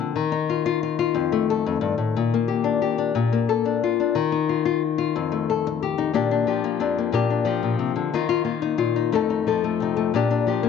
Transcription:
Already playing: nylon-string guitar F3 A#3 D4 A4
0.00 nylon-string guitar D3
0.16 nylon-string guitar D#3
0.32 nylon-string guitar D#4
0.49 nylon-string guitar F4
0.66 nylon-string guitar F4
0.83 nylon-string guitar F4
0.99 nylon-string guitar F4
1.15 nylon-string guitar F2
1.32 nylon-string guitar A3
1.50 nylon-string guitar A4
1.66 nylon-string guitar F2
1.81 nylon-string guitar G2
1.98 nylon-string guitar A2
2.17 nylon-string guitar A#2
2.34 nylon-string guitar A#3
2.48 nylon-string guitar G4
2.64 nylon-string guitar D4
2.82 nylon-string guitar G4
2.98 nylon-string guitar D4
3.15 nylon-string guitar A#2
3.33 nylon-string guitar A#3
3.49 nylon-string guitar A4
3.65 nylon-string guitar D4
3.84 nylon-string guitar F4
4.00 nylon-string guitar D4
4.15 nylon-string guitar D#3
4.32 nylon-string guitar D#4
4.49 nylon-string guitar F4
4.65 nylon-string guitar F4
4.98 nylon-string guitar F4
5.16 nylon-string guitar F2
5.32 nylon-string guitar A3
5.50 nylon-string guitar A4
5.67 muted nylon-string guitar stroke
5.83 nylon-string guitar G4
5.98 nylon-string guitar D#4
6.14 nylon-string guitar A#2 A#3 D4 G4
6.31 nylon-string guitar D4
6.47 nylon-string guitar F3 G4
6.64 nylon-string guitar A#3
6.80 nylon-string guitar F2 D4
6.98 nylon-string guitar A#3
7.12 nylon-string guitar A#2 A#3 D4 G4
7.30 nylon-string guitar D4
7.45 nylon-string guitar F3 G4
7.63 nylon-string guitar A#2
7.79 nylon-string guitar C3
7.96 nylon-string guitar D3
8.14 nylon-string guitar D#3 D#4 F4
8.29 nylon-string guitar F4
8.45 nylon-string guitar A#3 F4
8.62 nylon-string guitar D#4
8.78 nylon-string guitar A#2 F4
8.96 nylon-string guitar D#4
9.12 nylon-string guitar F2 A3 D#4 A4
9.30 nylon-string guitar D#4
9.47 nylon-string guitar F3 A4
9.64 nylon-string guitar A3
9.80 nylon-string guitar C3 D#4
9.97 nylon-string guitar A3
10.14 nylon-string guitar A#2 A#3 D4 G4
10.31 nylon-string guitar D4
10.47 nylon-string guitar F3 G4
10.63 nylon-string guitar A#3

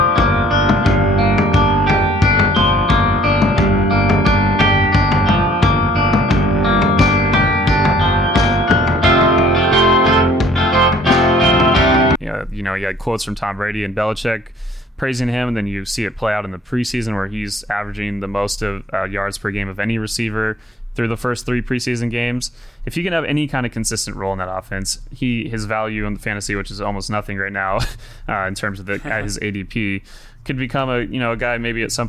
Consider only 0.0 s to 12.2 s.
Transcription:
Already playing: clean electric guitar F3 A#3 D4 G4
0.16 fingered electric bass G1, clean electric guitar A#3, kick, floor tom
0.51 fingered electric bass G1, clean electric guitar D4
0.69 mid tom
0.84 fingered electric bass G1, clean electric guitar G2, kick, floor tom
1.18 clean electric guitar A#3
1.38 floor tom
1.53 fingered electric bass G1, clean electric guitar D4, kick
1.87 clean electric guitar G4, floor tom
2.22 fingered electric bass G1, clean electric guitar D4, kick
2.39 floor tom
2.56 fingered electric bass G1, clean electric guitar F3, mid tom
2.89 fingered electric bass G1, clean electric guitar A#3, kick, floor tom
3.24 fingered electric bass G1, clean electric guitar D4
3.42 mid tom
3.57 fingered electric bass G1, clean electric guitar G2, kick, floor tom
3.91 fingered electric bass G1, clean electric guitar A#3
4.09 floor tom
4.25 fingered electric bass G1, clean electric guitar D4, kick
4.59 fingered electric bass G1, clean electric guitar G4, floor tom
4.92 fingered electric bass G1, clean electric guitar D4, kick
5.12 floor tom
5.27 clean electric guitar F3, mid tom
5.62 fingered electric bass G1, clean electric guitar A#3, kick, floor tom
5.95 fingered electric bass G1, clean electric guitar D4
6.13 mid tom
6.30 fingered electric bass G1, clean electric guitar G2, kick, floor tom
6.64 clean electric guitar A#3
6.82 floor tom
6.99 fingered electric bass G1, clean electric guitar D4, kick, snare
7.33 clean electric guitar G4, floor tom, mid tom
7.67 fingered electric bass G1, clean electric guitar D4, kick
7.85 floor tom
7.98 fingered electric bass G1, clean electric guitar F3
8.35 fingered electric bass G1, clean electric guitar A#3, kick, snare
8.68 fingered electric bass E1, clean electric guitar D4, mid tom
8.87 floor tom
9.02 fingered electric bass F1, clean electric guitar F2 C3 F3 A3 C4 F4, kick, floor tom
9.21 floor tom
9.37 fingered electric bass F1, floor tom
9.55 clean electric guitar F3 A3 C4 F4
9.71 fingered electric bass F1, clean electric guitar F2 C3 F3 A3 C4 F4
10.04 fingered electric bass F1, clean electric guitar F3 A3 C4 F4, floor tom
10.22 muted clean electric guitar stroke
10.40 fingered electric bass F1, kick, floor tom
10.56 clean electric guitar F3 A3 C4 F4
10.72 fingered electric bass F1, clean electric guitar F3 A3 C4 F4
10.88 muted clean electric guitar stroke, floor tom
11.05 fingered electric bass F1, clean electric guitar F2 C3 F3 A3 C4 F4
11.10 snare
11.40 fingered electric bass A#1, clean electric guitar F3 A3 C4 F4, floor tom
11.60 floor tom, mid tom
11.74 fingered electric bass C2, clean electric guitar C3 E3 G3 D4 G4, kick, floor tom
11.94 floor tom
12.09 fingered electric bass C2, floor tom

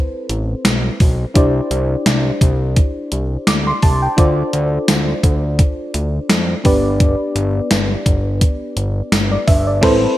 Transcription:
Already playing: fm electric piano C4 E4 A4 B4 C5
0.29 analog synth bass A1, closed hi-hat
0.65 analog synth bass B1, snare, closed hi-hat, tambourine
1.00 analog synth bass B1, kick, open hi-hat
1.34 analog synth bass C2, fm electric piano D4 E4 G4 C5 D5, kick, closed hi-hat
1.71 analog synth bass C2, closed hi-hat
2.06 analog synth bass C2, snare, closed hi-hat, tambourine
2.41 analog synth bass C2, kick, closed hi-hat
2.76 kick, closed hi-hat
3.12 analog synth bass C2, closed hi-hat
3.47 analog synth bass D2, fm electric piano D6, snare, closed hi-hat, tambourine
3.67 fm electric piano C6
3.82 analog synth bass C2, fm electric piano A5, kick, open hi-hat
4.02 fm electric piano G5
4.17 analog synth bass D2, fm electric piano D4 F4 A4 C5 D5, kick, closed hi-hat
4.53 analog synth bass D2, closed hi-hat
4.88 analog synth bass D2, snare, closed hi-hat, tambourine
5.23 analog synth bass D2, kick, closed hi-hat
5.59 kick, closed hi-hat
5.94 analog synth bass D2, closed hi-hat
6.29 analog synth bass F2, snare, closed hi-hat, tambourine
6.64 analog synth bass G1, fm electric piano B3 D4 G4 B4 D5, kick, open hi-hat
7.00 kick, closed hi-hat
7.36 analog synth bass G1, closed hi-hat
7.71 analog synth bass G1, snare, closed hi-hat, tambourine
8.06 analog synth bass G1, kick, closed hi-hat
8.41 kick, closed hi-hat
8.77 analog synth bass G1, closed hi-hat
9.12 analog synth bass G1, snare, closed hi-hat, tambourine
9.32 fm electric piano D5
9.47 analog synth bass G1, fm electric piano E5, kick, open hi-hat
9.67 fm electric piano D5
9.81 analog synth bass A1, fm electric piano C4 E4 A4 B4 C5, kick, snare, crash

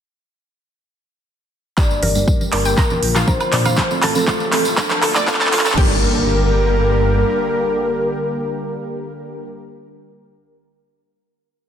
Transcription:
1.78 synth stab G2 A#3 D4 A#4, supersaw synth D3 G3 A#3 G4 A#4, synth pluck G4, soft synth lead D5, kick, clap, tambourine, riser
1.91 synth stab G2 G3 A#3 D4 A#4, tambourine
2.03 detuned saw bass G1, synth pluck A#4, open hi-hat, high conga
2.15 synth stab G2 G3 A#3 D4 A#4, tambourine
2.28 synth stab G2 G3, kick, tambourine
2.41 tambourine, high conga
2.53 detuned saw bass G1, synth stab G3 A#3 D4 A#4, soft synth lead A#4, synth pluck D5, clap, open hi-hat
2.65 synth pluck G5, tambourine
2.78 synth stab A#2 F3 A#3 D4 A#4, supersaw synth F3 F4 A#4, synth pluck A#5, kick, clap, tambourine
2.90 synth stab A#2 F3 A#3 D4 A#4, tambourine, high conga
3.03 detuned saw bass A#1, open hi-hat
3.15 synth stab A#2 F3 A#3 D4 A#4, synth pluck F4, clap, tambourine
3.27 synth stab A#2 F3 A#3 D4 A#4, synth pluck A#4, soft synth lead C5, kick, tambourine, high conga
3.40 tambourine, high woodblock
3.53 synth stab A2 F3 A#3 D4 A#4, detuned saw bass A#2, synth pluck D5, clap, open hi-hat
3.65 synth pluck F5, tambourine, high conga, high woodblock
3.76 synth stab A2 F3 A3 C4 A4, supersaw synth C3 A3 A4, kick, clap, tambourine
3.91 synth stab A2 F3 A3 C4 A4, tambourine
4.02 detuned saw bass A1, soft synth lead A4, synth pluck A5, clap, open hi-hat, high conga, high woodblock
4.15 synth stab A2 F3 A3 C4 A4, tambourine
4.28 synth stab F3, synth pluck F4, kick, clap, tambourine
4.40 tambourine, high conga
4.53 detuned saw bass A1, synth stab F3 A3 C4 A4, clap, open hi-hat
4.65 tambourine
4.77 supersaw synth D3 A4, synth stab F3 A3 D4 A4, kick, clap, tambourine
4.90 synth stab F3 A3 D4 A4, clap, tambourine, high conga
5.03 detuned saw bass D2, synth pluck A4, clap, open hi-hat, high woodblock
5.15 synth stab F3 A3 D4 A4, synth pluck D5, clap, tambourine
5.27 synth stab F3 A3 D4 A4, soft synth lead A4, synth pluck F5, kick, clap, tambourine, high conga
5.34 clap
5.40 synth pluck A5, clap, tambourine
5.46 clap
5.53 detuned saw bass D1, synth stab F3 A3 D4 A4, synth pluck F4, clap, open hi-hat
5.59 clap
5.65 synth pluck A4, clap, tambourine, high conga
5.72 clap
5.77 detuned saw bass G1, supersaw synth D3 G3 A#3 G4 A#4, synth stab G3 A#3 D4 A#4, synth pluck G4, soft synth lead A#4, kick, crash, impact

